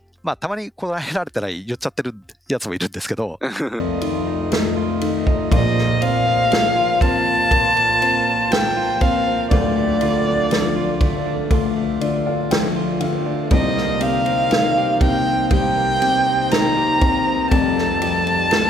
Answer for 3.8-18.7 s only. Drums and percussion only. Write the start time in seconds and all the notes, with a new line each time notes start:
4.01 ride
4.52 snare, ride
5.01 ride
5.27 kick
5.52 kick, ride
5.78 snare
6.02 ride
6.52 snare, ride
7.01 kick, ride
7.51 kick, ride
7.77 ride
8.02 ride
8.52 snare, ride
9.01 kick, ride
9.51 kick, ride
10.01 ride
10.51 snare, ride
11.01 kick, ride
11.51 kick, ride
12.01 ride
12.51 snare, ride
13.01 ride
13.51 kick, ride
13.78 snare
14.01 ride
14.26 ride
14.51 snare, ride
15.01 kick, ride
15.51 kick, ride
16.02 ride
16.51 snare, ride
17.01 kick, ride
17.51 kick, ride
17.78 snare
18.02 ride
18.27 ride
18.51 snare, ride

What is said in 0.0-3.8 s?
まあたまにこらえられてない言っちゃってるやつもいるんですけど、